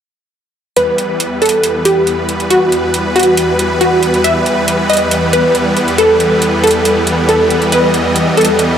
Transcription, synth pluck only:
0.77 1.33 B4 loud
1.42 1.79 A4 medium
1.85 2.42 G4 medium
2.50 3.07 F#4 medium
3.16 3.73 F#4 medium
3.81 4.18 F#4 medium
4.24 4.81 E5 loud
4.89 5.27 D#5 medium
5.33 5.90 B4 medium
5.98 6.55 A4 medium
6.63 7.20 A4 medium
7.29 7.66 A4 medium
7.72 8.29 B4 medium
8.37 8.74 A4 medium

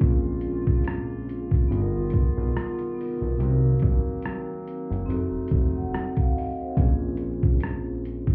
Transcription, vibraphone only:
0.00 1.32 C4 medium
0.00 1.33 C#4 medium
0.00 1.34 F4 medium
0.04 1.35 G#4 medium
1.68 2.73 B3 medium
1.68 2.74 D#4 loud
1.68 2.75 F4 medium
1.74 1.79 G#4 medium
1.81 2.79 A#4 loud
2.95 3.30 B3 medium
2.95 3.31 D#4 medium
2.95 3.32 F4 medium
3.01 3.33 A#4 loud
3.37 4.70 C4 medium
3.37 4.71 D#4 medium
3.37 4.72 F#4 medium
3.43 4.73 A#4 medium
5.06 6.11 C4 loud
5.06 6.12 D#4 loud
5.06 6.13 F#4 medium
5.12 6.14 A4 loud
5.76 6.15 F#5 medium
6.17 6.34 F5 medium
6.36 6.58 D#5 medium
6.61 7.00 C5 medium
6.75 8.08 C4 medium
6.75 8.09 C#4 medium
6.79 8.10 F4 medium
6.79 8.11 G#4 loud

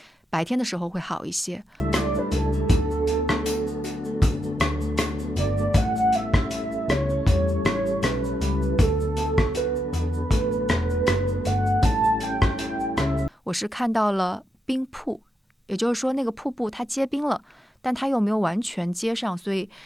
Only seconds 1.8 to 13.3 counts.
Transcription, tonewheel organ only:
1.80 2.65 G3 medium
1.80 2.66 D4 medium
1.80 2.66 E4 medium
1.80 2.67 A4 medium
2.67 5.69 F#3 medium
2.67 5.70 B3 medium
2.67 5.71 D4 medium
2.72 5.72 A4 medium
5.72 8.74 G3 medium
5.72 8.75 C#4 medium
5.72 8.76 E4 medium
5.77 8.76 A4 medium
8.76 11.78 F#3 medium
8.76 11.79 B3 medium
8.76 11.79 D4 medium
8.82 8.87 G#4 medium
8.88 11.84 A4 medium
11.81 13.28 G3 medium
11.81 13.28 C#4 medium
11.81 13.28 E4 medium
11.86 13.28 A4 medium

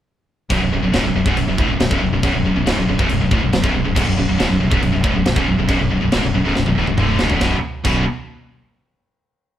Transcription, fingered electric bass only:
0.50 0.60 B0 medium
0.62 0.71 B0 medium
0.72 0.82 B0 medium
0.82 0.92 B0 medium
0.93 1.03 C#1 medium
1.04 1.14 B0 medium
1.15 1.25 B0 medium
1.26 1.35 B0 loud
1.36 1.46 B0 medium
1.47 1.57 B0 medium
1.58 1.68 D1 medium
1.68 1.79 B0 medium
1.79 1.90 B0 medium
1.91 2.00 B0 medium
2.01 2.11 B0 medium
2.12 2.22 B0 medium
2.23 2.33 B0 loud
2.34 2.44 B0 medium
2.45 2.54 B0 medium
2.55 2.65 B0 medium
2.66 2.76 C#1 medium
2.77 2.87 B0 medium
2.88 2.98 B0 medium
2.99 3.09 B0 medium
3.10 3.20 B0 medium
3.21 3.31 B0 medium
3.32 3.41 D1 medium
3.43 3.53 B0 medium
3.53 3.63 B0 medium
3.64 3.74 B0 medium
3.75 3.85 B0 medium
3.86 3.95 B0 medium
3.97 4.06 B0 loud
4.07 4.17 B0 medium
4.18 4.28 B0 medium
4.29 4.39 B0 medium
4.40 4.49 C#1 medium
4.51 4.60 B0 medium
4.62 4.71 B0 medium
4.71 4.81 B0 medium
4.83 4.93 B0 medium
4.94 5.04 B0 medium
5.04 5.14 D1 medium
5.16 5.25 B0 medium
5.26 5.36 B0 medium
5.36 5.46 B0 loud
5.48 5.58 B0 medium
5.58 5.68 B0 medium
5.69 5.79 B0 medium
5.80 5.90 B0 medium
5.91 6.01 B0 medium
6.02 6.12 B0 medium
6.14 6.23 C#1 medium
6.24 6.33 B0 medium
6.35 6.44 B0 medium
6.46 6.55 B0 medium
6.57 6.66 B0 medium
6.67 6.76 B0 medium
6.77 6.87 D1 medium
6.88 6.98 B0 medium
6.98 7.18 D1 medium
7.21 7.30 C#1 medium
7.31 7.41 B0 medium
7.41 7.54 B0 medium
7.85 8.05 B0 medium

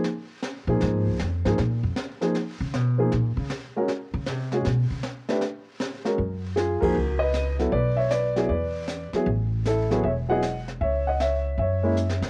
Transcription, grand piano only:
0.68 1.17 F3 medium
0.68 1.17 A#3 medium
0.68 1.17 D#4 medium
0.68 1.18 G#4 medium
1.45 1.57 F3 medium
1.45 1.57 A#3 medium
1.45 1.58 D#4 medium
1.45 1.58 G#4 medium
2.21 2.33 F3 medium
2.21 2.33 A#3 medium
2.21 2.34 D#4 medium
2.21 2.34 G#4 medium
2.98 3.10 F3 medium
2.98 3.10 A#3 medium
2.98 3.11 D#4 medium
2.98 3.11 G#4 medium
3.76 3.88 G#3 medium
3.76 3.88 C#4 medium
3.76 3.88 F#4 medium
3.76 3.88 A#4 medium
4.53 4.64 G#3 medium
4.53 4.64 C#4 medium
4.53 4.65 F#4 medium
4.53 4.65 G#4 medium
5.29 5.41 A3 medium
5.29 5.41 D4 medium
5.29 5.41 G4 medium
5.29 5.41 B4 medium
6.05 6.17 G#3 medium
6.05 6.17 C#4 medium
6.05 6.17 F#4 medium
6.05 6.18 A#4 medium
6.56 6.81 F4 medium
6.56 6.80 G#4 medium
6.81 6.94 F3 medium
6.81 6.94 A#3 medium
6.81 6.95 D#4 medium
6.81 7.18 F#4 medium
6.81 6.95 G#4 medium
6.81 7.17 A#4 medium
7.19 7.57 B4 medium
7.19 7.56 D#5 medium
7.59 7.71 F#3 medium
7.59 7.72 B3 medium
7.59 7.72 E4 medium
7.59 7.72 A4 medium
7.72 7.97 B4 medium
7.72 7.96 D5 medium
7.97 8.11 C#5 medium
7.97 8.10 E5 medium
8.11 8.48 B4 medium
8.11 8.47 D5 medium
8.36 8.48 F#3 medium
8.36 8.49 B3 medium
8.36 8.49 E4 medium
8.36 8.49 G#4 medium
8.49 9.10 B4 medium
8.49 9.09 D5 medium
9.14 9.26 F#3 medium
9.14 9.26 B3 medium
9.14 9.27 E4 medium
9.14 9.27 G#4 medium
9.67 9.89 E4 medium
9.67 9.92 A4 medium
9.90 10.03 F#3 medium
9.90 10.03 B3 medium
9.90 10.03 E4 medium
9.90 10.03 G#4 medium
9.90 10.05 A4 medium
9.90 10.03 C#5 medium
10.04 10.12 C#5 medium
10.04 10.10 E5 medium
10.28 10.41 F#3 medium
10.28 10.41 B3 medium
10.28 10.42 E4 medium
10.28 10.42 G#4 medium
10.28 10.67 D#5 medium
10.28 10.65 F#5 medium
10.81 11.06 C#5 medium
10.81 11.05 E5 medium
11.07 11.20 D#5 medium
11.07 11.19 F#5 medium
11.21 11.57 C#5 medium
11.21 11.56 E5 medium
11.59 12.20 C#5 medium
11.59 12.19 E5 medium
11.83 11.96 G#3 medium
11.83 11.96 A#3 medium
11.83 11.96 C#4 medium
11.83 11.96 E4 medium

